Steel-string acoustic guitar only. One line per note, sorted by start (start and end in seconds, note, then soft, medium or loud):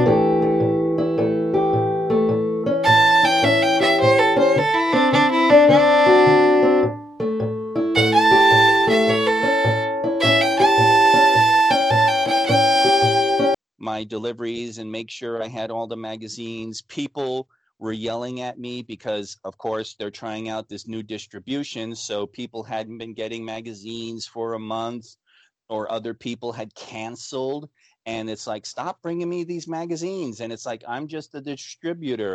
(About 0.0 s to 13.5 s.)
0.06 0.58 A2 medium
0.06 4.57 E3 medium
0.06 0.42 A3 medium
0.06 0.98 E4 soft
0.06 1.52 G4 medium
0.42 1.17 A3 medium
0.60 1.13 A2 medium
0.98 2.29 E4 medium
1.18 1.70 A2 medium
1.18 2.09 A3 medium
1.54 2.28 G4 medium
1.73 2.26 A2 medium
2.10 2.66 A3 medium
2.29 2.82 A2 medium
2.66 3.42 C#4 medium
2.87 3.39 A2 medium
3.23 4.54 E4 medium
3.42 3.95 A2 medium
3.42 4.35 C#4 medium
3.80 4.54 G4 medium
4.02 4.53 A2 medium
4.36 4.54 C#4 medium
4.56 5.08 D3 medium
4.93 5.69 C4 medium
5.12 5.65 D3 medium
5.50 6.80 D4 medium
5.69 6.21 D3 medium
5.69 6.61 C4 medium
6.06 6.83 F#4 medium
6.26 6.78 D3 medium
6.62 6.80 C4 soft
6.83 7.35 A2 medium
7.20 7.96 A3 medium
7.40 7.91 A2 medium
7.75 10.03 E4 medium
7.97 8.48 A2 medium
7.97 8.87 A3 medium
8.31 9.10 G4 medium
8.51 9.03 A2 medium
8.87 9.43 A3 medium
9.07 9.60 A2 medium
9.43 10.24 C#4 medium
9.64 10.17 A2 medium
10.04 12.26 E4 medium
10.23 10.74 A2 medium
10.23 11.12 C#4 medium
10.60 11.33 G4 medium
10.78 11.29 A2 medium
11.14 11.31 C#4 medium
11.35 11.86 A2 medium
11.70 12.47 C#4 medium
11.90 12.42 A2 medium
12.26 13.54 E4 medium
12.49 13.00 A2 medium
12.49 13.38 C#4 medium
12.85 13.54 G4 medium
13.02 13.54 A2 medium
13.39 13.54 C#4 medium